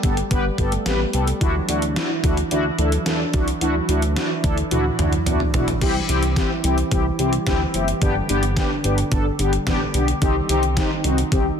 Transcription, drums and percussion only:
0.03 kick medium
0.03 closed hi-hat medium
0.17 closed hi-hat medium
0.31 kick medium
0.31 closed hi-hat medium
0.58 kick medium
0.58 closed hi-hat medium
0.72 closed hi-hat medium
0.86 snare loud
0.86 closed hi-hat medium
1.13 closed hi-hat medium
1.27 closed hi-hat medium
1.41 kick loud
1.41 closed hi-hat medium
1.69 closed hi-hat medium
1.82 closed hi-hat soft
1.96 snare loud
1.96 closed hi-hat medium
2.24 kick medium
2.24 closed hi-hat medium
2.37 closed hi-hat medium
2.51 closed hi-hat medium
2.79 closed hi-hat medium
2.92 closed hi-hat medium
3.06 snare loud
3.06 closed hi-hat medium
3.34 kick medium
3.34 closed hi-hat medium
3.48 closed hi-hat medium
3.61 closed hi-hat medium
3.89 closed hi-hat medium
4.02 closed hi-hat soft
4.16 snare loud
4.16 closed hi-hat medium
4.44 kick medium
4.44 closed hi-hat medium
4.58 closed hi-hat soft
4.71 closed hi-hat medium
4.71 high tom medium
4.99 closed hi-hat medium
4.99 mid tom medium
5.13 closed hi-hat medium
5.26 closed hi-hat medium
5.26 mid tom medium
5.40 mid tom medium
5.54 closed hi-hat medium
5.54 floor tom medium
5.68 closed hi-hat medium
5.68 floor tom medium
5.81 kick loud
5.81 closed hi-hat medium
5.81 crash medium
6.09 closed hi-hat medium
6.23 closed hi-hat soft
6.36 kick loud
6.36 snare loud
6.36 closed hi-hat medium
6.64 closed hi-hat medium
6.78 closed hi-hat medium
6.91 kick loud
6.91 closed hi-hat medium
7.19 closed hi-hat medium
7.33 closed hi-hat medium
7.47 kick loud
7.47 snare loud
7.47 closed hi-hat medium
7.74 closed hi-hat medium
7.88 closed hi-hat medium
8.02 kick loud
8.02 closed hi-hat medium
8.29 closed hi-hat medium
8.43 closed hi-hat soft
8.57 kick loud
8.57 snare loud
8.57 closed hi-hat medium
8.84 closed hi-hat medium
8.98 closed hi-hat medium
9.12 kick loud
9.12 closed hi-hat medium
9.39 closed hi-hat medium
9.53 closed hi-hat medium
9.67 kick loud
9.67 snare loud
9.67 closed hi-hat medium
9.94 closed hi-hat medium
10.08 closed hi-hat medium
10.22 kick loud
10.22 closed hi-hat medium
10.49 closed hi-hat medium
10.63 closed hi-hat soft
10.77 kick loud
10.77 snare loud
10.77 closed hi-hat medium
11.04 closed hi-hat medium
11.18 closed hi-hat medium
11.32 kick loud
11.32 closed hi-hat medium

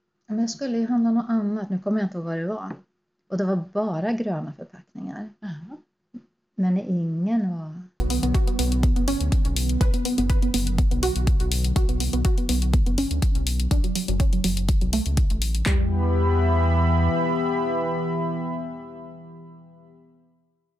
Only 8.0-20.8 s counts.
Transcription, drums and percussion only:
8.10 open hi-hat loud
8.23 closed hi-hat soft
8.34 kick loud
8.34 closed hi-hat medium
8.47 closed hi-hat soft
8.59 open hi-hat loud
8.72 closed hi-hat soft
8.83 kick loud
8.83 closed hi-hat medium
8.96 closed hi-hat soft
9.08 open hi-hat loud
9.21 closed hi-hat soft
9.32 kick loud
9.32 closed hi-hat medium
9.45 closed hi-hat soft
9.57 open hi-hat loud
9.69 closed hi-hat soft
9.81 kick loud
9.81 closed hi-hat medium
9.94 closed hi-hat soft
10.05 open hi-hat medium
10.18 closed hi-hat soft
10.30 kick loud
10.30 closed hi-hat medium
10.42 closed hi-hat soft
10.54 open hi-hat loud
10.67 closed hi-hat soft
10.78 kick loud
10.78 closed hi-hat medium
10.91 closed hi-hat soft
11.03 open hi-hat loud
11.16 closed hi-hat soft
11.27 kick loud
11.27 closed hi-hat medium
11.40 closed hi-hat soft
11.52 open hi-hat loud
11.64 closed hi-hat soft
11.76 kick loud
11.76 closed hi-hat medium
11.89 closed hi-hat soft
12.00 open hi-hat medium
12.13 closed hi-hat soft
12.25 kick medium
12.25 closed hi-hat medium
12.38 closed hi-hat soft
12.49 open hi-hat medium
12.62 closed hi-hat soft
12.73 kick loud
12.73 closed hi-hat medium
12.86 closed hi-hat soft
12.98 open hi-hat medium
13.11 closed hi-hat soft
13.22 kick medium
13.22 closed hi-hat medium
13.35 closed hi-hat soft
13.47 open hi-hat loud
13.60 closed hi-hat soft
13.71 kick loud
13.71 closed hi-hat medium
13.84 closed hi-hat soft
13.95 open hi-hat medium
14.08 closed hi-hat soft
14.20 kick medium
14.20 closed hi-hat medium
14.33 closed hi-hat soft
14.44 open hi-hat loud
14.57 closed hi-hat soft
14.69 kick loud
14.69 closed hi-hat medium
14.81 closed hi-hat soft
14.93 open hi-hat medium
15.06 closed hi-hat soft
15.17 kick medium
15.17 closed hi-hat medium
15.30 closed hi-hat soft
15.42 open hi-hat loud
15.55 closed hi-hat soft
15.66 kick loud
15.66 clap medium

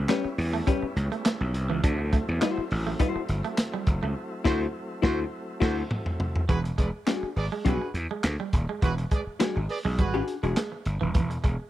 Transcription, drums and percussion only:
0.09 snare loud
0.09 clap medium
0.09 closed hi-hat medium
0.38 open hi-hat medium
0.67 kick medium
0.67 closed hi-hat medium
0.97 closed hi-hat medium
1.12 closed hi-hat soft
1.25 snare loud
1.25 clap medium
1.25 closed hi-hat loud
1.54 closed hi-hat medium
1.84 kick loud
1.84 closed hi-hat medium
2.13 kick medium
2.13 closed hi-hat medium
2.42 snare loud
2.42 clap loud
2.42 closed hi-hat loud
2.71 open hi-hat medium
2.99 kick medium
2.99 closed hi-hat loud
3.29 closed hi-hat medium
3.44 closed hi-hat soft
3.57 snare loud
3.57 clap medium
3.57 closed hi-hat loud
3.87 kick loud
3.87 closed hi-hat medium
4.45 kick loud
4.45 snare loud
4.45 crash medium
5.03 kick loud
5.03 snare loud
5.61 kick loud
5.61 snare loud
5.61 crash medium
5.91 mid tom loud
6.06 floor tom loud
6.20 floor tom loud
6.36 floor tom loud
6.49 kick loud
6.49 closed hi-hat medium
6.65 closed hi-hat medium
6.78 kick medium
6.78 closed hi-hat medium
7.07 snare loud
7.07 clap loud
7.07 closed hi-hat loud
7.37 open hi-hat medium
7.66 kick medium
7.66 closed hi-hat loud
7.95 closed hi-hat medium
8.23 snare loud
8.23 clap loud
8.23 closed hi-hat loud
8.53 kick medium
8.53 closed hi-hat medium
8.82 kick loud
8.82 closed hi-hat medium
8.98 closed hi-hat medium
9.11 kick loud
9.11 closed hi-hat medium
9.40 snare loud
9.40 clap loud
9.40 closed hi-hat loud
9.69 open hi-hat medium
9.98 kick medium
9.98 closed hi-hat medium
10.28 closed hi-hat medium
10.44 closed hi-hat soft
10.56 snare loud
10.56 clap medium
10.56 closed hi-hat loud
10.85 closed hi-hat medium
11.14 kick loud
11.14 closed hi-hat medium
11.31 closed hi-hat medium
11.44 kick medium
11.44 closed hi-hat medium

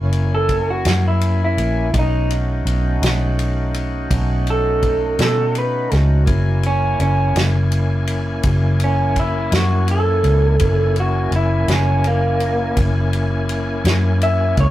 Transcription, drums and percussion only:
0.12 ride soft
0.49 kick medium
0.49 ride medium
0.85 snare loud
0.85 ride medium
1.21 ride medium
1.58 ride medium
1.94 kick medium
1.94 ride medium
2.30 ride medium
2.67 ride medium
3.03 snare loud
3.03 ride medium
3.39 ride medium
3.74 ride medium
4.11 kick loud
4.11 ride medium
4.47 ride medium
4.82 kick medium
4.82 ride medium
5.19 snare loud
5.19 ride medium
5.55 ride medium
5.91 snare soft
5.91 ride medium
6.27 kick loud
6.27 ride medium
6.63 ride medium
7.00 ride medium
7.36 snare loud
7.36 ride medium
7.72 ride medium
8.07 ride medium
8.43 kick loud
8.43 ride medium
8.80 ride medium
9.16 kick medium
9.16 ride medium
9.52 snare loud
9.52 ride medium
9.88 ride medium
10.24 ride medium
10.59 kick loud
10.59 ride medium
10.96 ride medium
11.32 ride medium
11.68 snare loud
11.68 ride medium
12.04 ride medium
12.40 ride medium
12.77 kick loud
12.77 ride medium
13.13 ride medium
13.49 ride medium
13.85 snare loud
13.85 ride medium
14.21 ride medium
14.57 kick medium
14.57 ride medium

